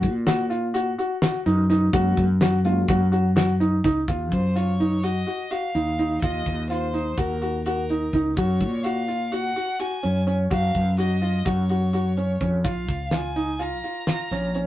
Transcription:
Already playing: F#4
0.03 A#2, kick, closed hi-hat
0.27 F#4, snare, closed hi-hat
0.50 F4, closed hi-hat
0.74 F#4, closed hi-hat
0.98 F#4, closed hi-hat
1.22 F#4, snare, closed hi-hat
1.46 F#2 D#4, closed hi-hat
1.70 D#4, snare, closed hi-hat
1.92 F#2 G#3 A#3 C#4 F#4, kick, closed hi-hat
2.17 F#2, kick, closed hi-hat
2.41 F#4, snare, closed hi-hat
2.64 G#3 A#3 C#4 F4 F#4, closed hi-hat
2.88 F#2 F#4, kick, closed hi-hat
3.12 F#4, closed hi-hat
3.36 F#4, snare, closed hi-hat
3.60 D#4, closed hi-hat
3.84 C#2 D#4, kick, snare, closed hi-hat
4.08 D#2 F4, kick, closed hi-hat
4.32 F#2 C5, kick, closed hi-hat
4.55 F4 C#5, closed hi-hat
4.80 D#4, closed hi-hat
5.03 F#4 D#5, closed hi-hat
5.27 F#4, closed hi-hat
5.51 F#4 F5, closed hi-hat
5.75 D#2 D#4, closed hi-hat
5.99 D#4, closed hi-hat
6.22 D#2 F4 D#5, kick, closed hi-hat
6.46 D#2, kick, closed hi-hat
6.70 F4 C5, closed hi-hat
6.93 D#4, closed hi-hat
7.18 D#2 F#4 A#4, kick, closed hi-hat
7.42 F#4, closed hi-hat
7.64 F#4 A#4, closed hi-hat
7.89 D#4, closed hi-hat
8.13 C#2 D#4, kick, closed hi-hat
8.36 F#2 F#4 C#5, kick, closed hi-hat
8.60 A#2, kick, closed hi-hat
8.83 F#4 F5, closed hi-hat
9.08 F4, closed hi-hat
9.32 F#4 F#5, closed hi-hat
9.56 F#4, closed hi-hat
9.79 F#4 G#5, closed hi-hat
10.03 F#2 C#4, closed hi-hat
10.27 C#4, closed hi-hat
10.51 F#2 F#4 F5, kick, closed hi-hat
10.75 F#2, kick, closed hi-hat
10.98 F#4 D#5, closed hi-hat
11.22 F4, closed hi-hat
11.45 F#2 F#4 C#5, kick, closed hi-hat
11.69 F#4, closed hi-hat
11.93 F#4, closed hi-hat
12.17 C#4, closed hi-hat
12.41 F2 C#4, kick, closed hi-hat
12.64 A#1 F4 F5, kick, closed hi-hat
12.88 C#2, kick, closed hi-hat
13.11 F4 G#5, snare, closed hi-hat
13.36 D#4, closed hi-hat
13.59 F4 A#5, closed hi-hat
13.84 F4, closed hi-hat
14.07 F4 A#5, snare, closed hi-hat
14.31 A#1 C#4, snare, closed hi-hat
14.55 C#4, closed hi-hat

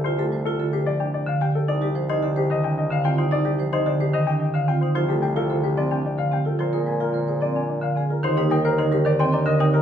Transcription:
Already playing: C2
0.04 F4 C5
0.18 A3 G4 A4
0.32 G3 C5
0.45 F4 A4
0.59 D3 A4
0.73 G4 C5
0.86 F3 D5
1.00 D4 G5
1.14 D5
1.27 D3 F5
1.41 G4 G5
1.55 A4
1.68 C2 D#4 D5
1.81 G3 G4
1.95 F3 C5
2.09 D#4 C5 D#5
2.23 D3 G4 D5
2.36 G4 C5
2.50 D#3 D#5
2.64 D4 G5
2.78 D#5
2.91 D3 F5
3.04 C4 F4 G5
3.18 D#4 C5
3.31 D#4 D5
3.45 G3 G4
3.58 F3 C5
3.73 D#4 C5 D#5
3.86 D3 G4 D5
4.00 G4 C5
4.14 D#3 D#5
4.27 D4 G5
4.40 D#5
4.54 D3 F5
4.68 C4 F4 G5
4.81 D#4 C5
4.95 C2 F3 F4 C5
5.09 A3 G4 A4
5.22 G3 C5 G5
5.36 F4 A4 F5
5.50 D3 A4 C5
5.63 G4 C5
5.77 F3 C4 D5
5.91 D4 G5
6.06 D5
6.18 D3 F5
6.31 C4 G4 G5
6.45 F4 A4
6.59 A#2 F3 F4 C5
6.73 A#3 G#4 A#4
6.86 G#3 C5 G#5
7.00 F4 A#4 F5
7.13 D3 A#4 C5
7.28 G#4 C5
7.40 F3 C4 D5
7.55 D4 G#5
7.69 D5
7.82 D3 F5
7.96 C4 G#4 G#5
8.10 F4 A#4
8.23 D#2 D#3 D#4 C5 C6
8.37 A#3 D#4 G4
8.50 G3 A#4 G5 D#6
8.65 A#4 C5
8.78 D3 D#4 C5 D#5
8.92 G3 G4 A#4
9.05 D#3 C5 D5
9.19 C4 G5 C6
9.32 C4 D4 D5 A#5
9.46 D3 A#4 D#5
9.59 C4 D#4 G5 D#6
9.74 G4 A#4

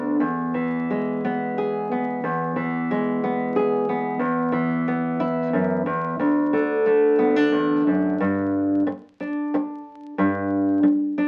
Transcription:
Already playing: D2 D3 B3 D4
0.20 E2
0.54 E3
0.90 G#3
1.25 B3
1.58 G#4
1.92 B3
2.24 E2
2.56 E3
2.91 G#3
3.24 B3
3.56 G#4
3.89 B3
4.19 E2
4.52 E3
4.88 B3
5.20 E4
5.53 F#2
5.86 E2
6.19 D2
6.53 D3
6.86 A3
7.19 B3
7.36 D4
7.52 E2
7.87 F#2
8.20 G2
8.87 muted nylon-string guitar stroke
9.20 D4
9.54 muted nylon-string guitar stroke
10.18 G2
10.83 muted nylon-string guitar stroke
11.18 D4

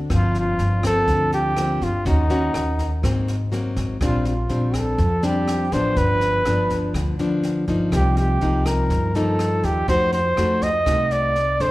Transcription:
0.10 G1 G2 F3 A#3 C4, kick, cross-stick, snare
0.14 F4
0.35 snare
0.39 F4
0.59 G1, snare
0.83 F3 A#3 C4 A4, kick, cross-stick, snare
1.08 D2 D3, kick, snare
1.32 G4, snare
1.56 F3 A#3 C4, cross-stick, snare
1.81 G1 F4, kick, snare
2.05 D#2 D#3 A#3 C#4 D#4 F#4, kick, snare
2.30 A#3 C#4 F#4, snare
2.54 D#2, cross-stick, snare
2.79 kick, snare
3.03 G#1 G#2 F#3 A#3 C4, kick, cross-stick, snare
3.28 snare
3.52 F#3 A#3 C4, snare
3.76 G#1, kick, snare
4.01 A#1 A#2 G3 C4 D4 F4, kick, cross-stick, snare
4.25 F4, snare
4.49 A#1 G3 C4 D4, snare
4.74 A4, kick, cross-stick, snare
4.98 F2 F3, kick, snare
5.23 G3 C4 D4 G4, snare
5.48 cross-stick, snare
5.72 A1 F3 B3 D4 C5, kick, snare
5.96 G1 G2 B4, kick, snare
6.21 snare
6.45 G1 F3 B3 D4, cross-stick, snare
6.70 kick, snare
6.94 D2 D3, kick, cross-stick, snare
7.19 F3 B3 D4, snare
7.43 snare
7.68 G1 F3 A#3 D#4, kick, snare
7.92 C2 C3 G4, kick, cross-stick, snare
8.17 G4, snare
8.41 C2 F3 A#3 D#4, snare
8.66 A#4, kick, cross-stick, snare
8.90 G2, kick, snare
9.15 F3 A#3 D#4 A4, snare
9.39 cross-stick, snare
9.63 D#2 G4, kick, snare
9.88 F2 F3 A3 D#4 F#4 C5, kick, snare
10.12 C5, snare
10.37 F2 A3 D#4 F#4, cross-stick, snare
10.62 D#5, kick, snare
10.86 C2 C3 A3 D#4 F#4, kick, cross-stick, snare
11.11 D5, snare
11.36 snare
11.60 F2 D4 A4 C5, kick, snare

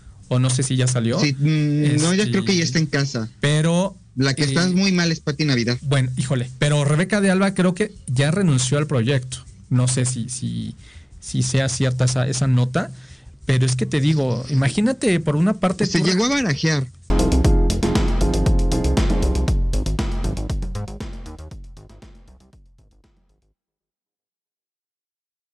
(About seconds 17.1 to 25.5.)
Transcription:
Already playing: F3 C4 D#4 F4 G#4
17.19 C2, closed hi-hat
17.32 C2, closed hi-hat
17.44 F3 C4 D#4 F4 G#4, kick, closed hi-hat
17.70 F1, closed hi-hat
17.83 F1 F3 C4 D#4 F4 G#4, snare, closed hi-hat
17.95 kick, snare, closed hi-hat
18.08 closed hi-hat
18.21 G#1 F3 C4 D#4 F4 G#4, closed hi-hat, high conga
18.34 G#1, closed hi-hat
18.46 kick, closed hi-hat
18.59 closed hi-hat
18.72 C2 F3 C4 D#4 F4 G#4, closed hi-hat
18.84 C2, closed hi-hat
18.97 kick, snare, closed hi-hat
19.10 F3 C4 D#4 F4 G#4, closed hi-hat, high conga
19.22 C2, closed hi-hat
19.35 C2, closed hi-hat
19.48 kick, closed hi-hat
19.73 G#1, closed hi-hat
19.86 G#1, closed hi-hat
19.99 kick, snare, closed hi-hat
20.12 closed hi-hat
20.24 G#1, closed hi-hat, high conga
20.37 G#1, closed hi-hat
20.50 kick, closed hi-hat
20.62 closed hi-hat, high conga
20.75 G#2, closed hi-hat
20.88 G#1, closed hi-hat
21.00 kick, snare, closed hi-hat
21.13 closed hi-hat
21.26 D#2, closed hi-hat
21.39 D#2, closed hi-hat
21.51 kick, closed hi-hat
21.64 closed hi-hat
21.77 G#1, closed hi-hat
21.89 G#1, snare, closed hi-hat
22.02 kick, snare, closed hi-hat
22.15 closed hi-hat
22.28 C2, closed hi-hat, high conga
22.40 C2, closed hi-hat
22.53 kick, closed hi-hat
22.66 closed hi-hat
22.78 G#1, kick, closed hi-hat
22.91 G#1, closed hi-hat
23.04 kick, snare, closed hi-hat
23.17 closed hi-hat, high conga
23.29 G#1, closed hi-hat
23.42 G#1, closed hi-hat

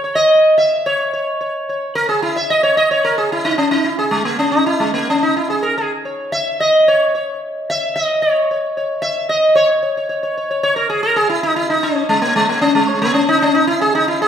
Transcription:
0.04 C#5
0.15 D#5
0.58 E5
0.86 C#5
1.13 C#5
1.41 C#5
1.69 C#5
1.95 A#4
2.09 G#4
2.22 E4
2.36 E5
2.50 D#5
2.63 C#5
2.77 D#5
2.91 C#5
3.05 A#4
3.18 G#4
3.32 E4
3.45 D#4
3.58 C#4
3.71 D#4
3.85 E4
3.99 G#4
4.11 G#3
4.25 A#3
4.39 C#4
4.52 D#4
4.66 E4
4.80 G#3
4.94 A#3
5.10 C#4
5.23 D#4
5.37 E4
5.50 G#4
5.63 A#4
5.78 G#4
6.05 C#5
6.32 E5
6.60 D#5
6.88 C#5
7.15 C#5
7.70 E5
7.96 D#5
8.22 C#5
8.51 C#5
8.77 C#5
9.02 E5
9.29 D#5
9.55 C#5
9.69 C#5
9.83 C#5
9.97 C#5
10.09 C#5
10.23 C#5
10.37 C#5
10.51 C#5
10.63 C#5
10.76 A#4
10.90 G#4
11.03 A#4
11.16 G#4
11.29 E4
11.43 D#4
11.56 E4
11.70 D#4
11.83 C#4
11.95 C#5
12.09 G#3
12.22 A#3
12.36 G#3
12.49 A#3
12.61 C#4
12.75 G#3
12.88 C#5
13.02 A#3
13.14 C#4
13.29 D#4
13.38 C#4 D#4
13.55 D#4
13.67 E4
13.81 G#4
13.95 D#4
14.08 E4
14.22 G#4

